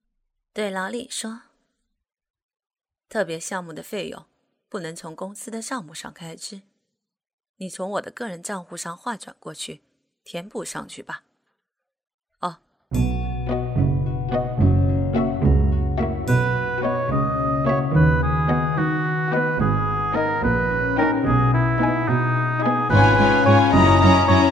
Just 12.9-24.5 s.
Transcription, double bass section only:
X:1
M:6/8
L:1/8
Q:3/8=72
K:B
V:1 name="Double bass section" clef=bass
B,,,3 F,,,3 | F,,,3 C,,3 | B,,,2 z C,,2 z | D,,2 z4 |
G,,,2 z A,,,2 z | B,,,2 z4 | G,,, z2 F,,, z2 |]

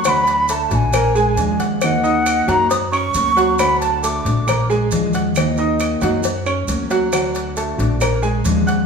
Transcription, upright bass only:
X:1
M:4/4
L:1/8
Q:1/4=136
K:Ebm
V:1 name="Upright bass" clef=bass
=D,,3 B,,,3 E,,2- | E,,3 G,,3 =D,,2- | =D,,3 B,,,3 E,,2- | E,,3 G,,3 =D,,2- |
=D,,3 B,,,3 E,,2 |]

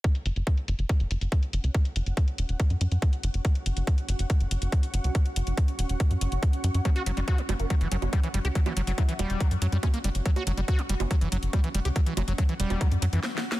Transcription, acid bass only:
X:1
M:4/4
L:1/16
Q:1/4=141
K:none
V:1 name="Acid bass" clef=bass
z16 | z16 | z16 | z16 |
^F, ^F F, G, F F, G, z F, E, F, z G, E, G, G | ^F, E, F, F, F, E, G,2 F, z F, G, ^C ^A, G, z | ^F, ^F F, G, F F, G, z F, E, F, z G, E, G, G | ^F, E, F, F, F, E, G,2 F, z F, E, z4 |]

